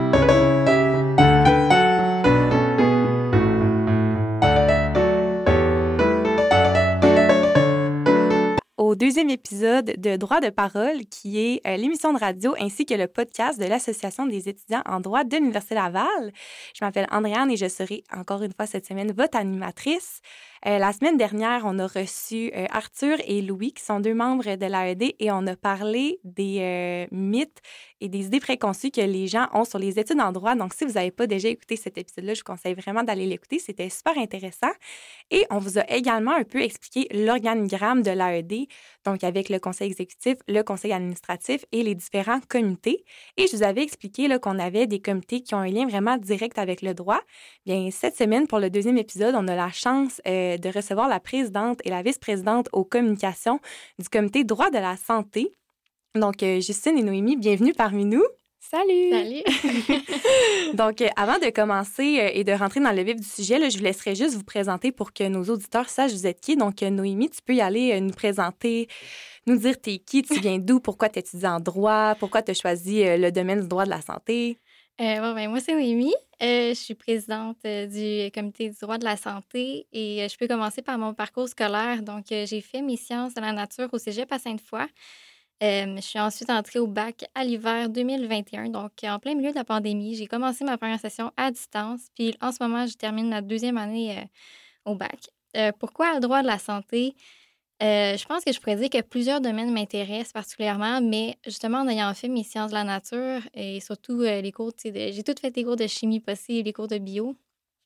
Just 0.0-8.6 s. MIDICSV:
0, 0, Header, 1, 2, 480
1, 0, Start_track
1, 0, Key_signature, 2, "major"
1, 0, Tempo, 521286
1, 134, Time_signature, 2, 2, 24, 8
1, 2055, Tempo, 540541
1, 4455, Tempo, 516796
1, 7853, End_track
2, 0, Start_track
2, 0, Title_t, "Grand piano"
2, 0, Program_c, 0, 0
2, 0, Note_on_c, 0, 48, 66
2, 0, Note_on_c, 0, 55, 65
2, 0, Note_on_c, 0, 64, 92
2, 102, Note_off_c, 0, 55, 0
2, 123, Note_on_c, 0, 73, 97
2, 124, Note_on_c, 0, 37, 65
2, 127, Note_off_c, 0, 48, 0
2, 127, Note_on_c, 0, 49, 67
2, 129, Note_off_c, 0, 64, 0
2, 192, Note_off_c, 0, 73, 0
2, 204, Note_on_c, 0, 71, 84
2, 263, Note_on_c, 0, 73, 101
2, 265, Note_off_c, 0, 71, 0
2, 277, Note_on_c, 0, 64, 77
2, 362, Note_off_c, 0, 37, 0
2, 363, Note_off_c, 0, 49, 0
2, 381, Note_on_c, 0, 49, 63
2, 596, Note_off_c, 0, 64, 0
2, 605, Note_off_c, 0, 49, 0
2, 612, Note_on_c, 0, 76, 103
2, 614, Note_off_c, 0, 73, 0
2, 619, Note_on_c, 0, 49, 66
2, 622, Note_on_c, 0, 67, 81
2, 846, Note_off_c, 0, 49, 0
2, 861, Note_on_c, 0, 49, 64
2, 898, Note_off_c, 0, 76, 0
2, 1060, Note_off_c, 0, 67, 0
2, 1086, Note_off_c, 0, 49, 0
2, 1087, Note_on_c, 0, 78, 101
2, 1092, Note_on_c, 0, 38, 64
2, 1093, Note_on_c, 0, 50, 79
2, 1097, Note_on_c, 0, 69, 79
2, 1303, Note_off_c, 0, 78, 0
2, 1316, Note_off_c, 0, 69, 0
2, 1323, Note_off_c, 0, 38, 0
2, 1323, Note_off_c, 0, 50, 0
2, 1338, Note_on_c, 0, 79, 105
2, 1348, Note_on_c, 0, 50, 67
2, 1354, Note_on_c, 0, 71, 82
2, 1551, Note_off_c, 0, 79, 0
2, 1567, Note_off_c, 0, 71, 0
2, 1569, Note_on_c, 0, 78, 114
2, 1571, Note_on_c, 0, 54, 78
2, 1573, Note_off_c, 0, 50, 0
2, 1586, Note_on_c, 0, 69, 82
2, 1805, Note_off_c, 0, 54, 0
2, 1828, Note_on_c, 0, 54, 66
2, 2017, Note_off_c, 0, 78, 0
2, 2029, Note_off_c, 0, 69, 0
2, 2056, Note_off_c, 0, 54, 0
2, 2064, Note_on_c, 0, 71, 105
2, 2069, Note_on_c, 0, 47, 73
2, 2071, Note_on_c, 0, 35, 64
2, 2074, Note_on_c, 0, 62, 70
2, 2284, Note_off_c, 0, 62, 0
2, 2290, Note_off_c, 0, 47, 0
2, 2291, Note_off_c, 0, 35, 0
2, 2294, Note_off_c, 0, 71, 0
2, 2303, Note_on_c, 0, 69, 90
2, 2306, Note_on_c, 0, 47, 63
2, 2318, Note_on_c, 0, 61, 66
2, 2525, Note_off_c, 0, 61, 0
2, 2529, Note_off_c, 0, 47, 0
2, 2534, Note_off_c, 0, 69, 0
2, 2545, Note_on_c, 0, 68, 91
2, 2551, Note_on_c, 0, 47, 71
2, 2557, Note_on_c, 0, 59, 74
2, 2764, Note_off_c, 0, 47, 0
2, 2778, Note_on_c, 0, 47, 62
2, 2993, Note_off_c, 0, 59, 0
2, 3008, Note_off_c, 0, 47, 0
2, 3019, Note_off_c, 0, 68, 0
2, 3027, Note_on_c, 0, 45, 64
2, 3028, Note_on_c, 0, 66, 78
2, 3030, Note_on_c, 0, 33, 57
2, 3038, Note_on_c, 0, 57, 61
2, 3255, Note_off_c, 0, 45, 0
2, 3257, Note_off_c, 0, 33, 0
2, 3276, Note_on_c, 0, 45, 61
2, 3497, Note_off_c, 0, 45, 0
2, 3511, Note_on_c, 0, 45, 70
2, 3716, Note_off_c, 0, 66, 0
2, 3721, Note_off_c, 0, 57, 0
2, 3743, Note_off_c, 0, 45, 0
2, 3761, Note_on_c, 0, 45, 56
2, 3987, Note_off_c, 0, 45, 0
2, 3998, Note_on_c, 0, 78, 97
2, 4003, Note_on_c, 0, 38, 66
2, 4011, Note_on_c, 0, 74, 76
2, 4014, Note_on_c, 0, 69, 77
2, 4108, Note_off_c, 0, 74, 0
2, 4109, Note_off_c, 0, 78, 0
2, 4110, Note_off_c, 0, 69, 0
2, 4125, Note_on_c, 0, 74, 86
2, 4231, Note_off_c, 0, 74, 0
2, 4233, Note_on_c, 0, 76, 89
2, 4370, Note_off_c, 0, 76, 0
2, 4449, Note_off_c, 0, 38, 0
2, 4468, Note_on_c, 0, 74, 93
2, 4474, Note_on_c, 0, 54, 53
2, 4476, Note_on_c, 0, 66, 67
2, 4477, Note_on_c, 0, 57, 50
2, 4481, Note_on_c, 0, 69, 69
2, 4817, Note_off_c, 0, 54, 0
2, 4820, Note_off_c, 0, 57, 0
2, 4919, Note_off_c, 0, 66, 0
2, 4922, Note_off_c, 0, 69, 0
2, 4947, Note_on_c, 0, 73, 84
2, 4949, Note_off_c, 0, 74, 0
2, 4952, Note_on_c, 0, 40, 70
2, 4954, Note_on_c, 0, 69, 69
2, 4958, Note_on_c, 0, 67, 66
2, 5390, Note_off_c, 0, 73, 0
2, 5397, Note_off_c, 0, 69, 0
2, 5399, Note_off_c, 0, 67, 0
2, 5415, Note_off_c, 0, 40, 0
2, 5435, Note_on_c, 0, 71, 94
2, 5437, Note_on_c, 0, 55, 54
2, 5440, Note_on_c, 0, 57, 57
2, 5441, Note_on_c, 0, 64, 55
2, 5648, Note_off_c, 0, 71, 0
2, 5675, Note_on_c, 0, 69, 85
2, 5780, Note_off_c, 0, 55, 0
2, 5782, Note_off_c, 0, 57, 0
2, 5783, Note_off_c, 0, 64, 0
2, 5791, Note_off_c, 0, 69, 0
2, 5796, Note_on_c, 0, 74, 95
2, 5911, Note_off_c, 0, 74, 0
2, 5917, Note_on_c, 0, 78, 102
2, 5923, Note_on_c, 0, 42, 72
2, 5925, Note_on_c, 0, 74, 80
2, 5927, Note_on_c, 0, 69, 80
2, 6029, Note_off_c, 0, 74, 0
2, 6030, Note_off_c, 0, 69, 0
2, 6033, Note_off_c, 0, 78, 0
2, 6045, Note_on_c, 0, 74, 93
2, 6140, Note_on_c, 0, 76, 99
2, 6156, Note_off_c, 0, 74, 0
2, 6286, Note_off_c, 0, 76, 0
2, 6381, Note_off_c, 0, 42, 0
2, 6391, Note_on_c, 0, 54, 58
2, 6394, Note_on_c, 0, 74, 107
2, 6398, Note_on_c, 0, 57, 61
2, 6400, Note_on_c, 0, 62, 61
2, 6404, Note_on_c, 0, 66, 83
2, 6406, Note_on_c, 0, 69, 85
2, 6507, Note_off_c, 0, 66, 0
2, 6509, Note_off_c, 0, 69, 0
2, 6510, Note_off_c, 0, 74, 0
2, 6525, Note_on_c, 0, 76, 96
2, 6635, Note_off_c, 0, 76, 0
2, 6646, Note_on_c, 0, 73, 99
2, 6733, Note_off_c, 0, 54, 0
2, 6738, Note_off_c, 0, 57, 0
2, 6739, Note_off_c, 0, 62, 0
2, 6755, Note_off_c, 0, 73, 0
2, 6775, Note_on_c, 0, 74, 95
2, 6879, Note_off_c, 0, 74, 0
2, 6887, Note_on_c, 0, 73, 97
2, 6889, Note_on_c, 0, 50, 73
2, 7165, Note_off_c, 0, 73, 0
2, 7337, Note_off_c, 0, 50, 0
2, 7358, Note_on_c, 0, 71, 99
2, 7364, Note_on_c, 0, 54, 62
2, 7364, Note_on_c, 0, 57, 65
2, 7372, Note_on_c, 0, 62, 70
2, 7562, Note_off_c, 0, 71, 0
2, 7585, Note_on_c, 0, 69, 100
2, 7697, Note_off_c, 0, 54, 0
2, 7697, Note_off_c, 0, 57, 0
2, 7702, Note_off_c, 0, 62, 0
2, 7795, Note_off_c, 0, 69, 0
2, 7853, End_track
0, 0, End_of_file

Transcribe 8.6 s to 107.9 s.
au deuxième épisode de Droit de parole, qui est euh, l'émission de radio ainsi que le podcast de l'Association des étudiants en droit de l'Université Laval. Je m'appelle Andréane et je serai encore une fois cette semaine votre animatrice. Euh, la semaine dernière, on a reçu euh, Arthur et Louis, qui sont deux membres de l'AED, et on a parlé des euh, mythes et des idées préconçues que les gens ont sur les études en droit. Donc, si vous n'avez pas déjà écouté cet épisode-là, je vous conseille vraiment d'aller l'écouter. C'était super intéressant. Et on vous a également un peu expliqué l'organigramme de l'AED, donc avec le conseil exécutif, le conseil administratif et les différents comités. Et je vous avais expliqué qu'on avait des comités qui ont un lien vraiment direct avec le droit. Bien, cette semaine, pour le deuxième épisode, on a la chance de recevoir la présidente et la vice-présidente aux communications du comité droit de la santé. Donc, euh, Justine et Noémie, bienvenue parmi nous. Salut! Salut! Donc, euh, avant de commencer euh, et de rentrer dans le vif du sujet, là, je vous laisserai juste vous présenter pour que nos auditeurs sachent vous êtes qui. Donc, Noémie, tu peux y aller nous présenter, nous dire t'es qui, tu viens d'où, pourquoi tu étudies en droit, pourquoi tu as choisi le domaine du droit de la santé. Euh, bon, ben, moi, c'est Noémie. Euh, je suis présidente euh, du comité du droit de la santé et euh, je peux commencer par mon parcours scolaire. Donc, j'ai fait mes sciences de la nature au cégep à Sainte-Foy. je suis ensuite entrée au bac à l'hiver 2021, donc en plein milieu de la pandémie. J'ai commencé ma première session à distance, puis en ce moment, je termine ma deuxième année au bac. pourquoi le droit de la santé? Euh, je pense que je pourrais dire que plusieurs domaines m'intéressent particulièrement, mais justement en ayant fait mes sciences de la nature et surtout euh, les cours, j'ai tout fait les cours de chimie possible, les cours de bio,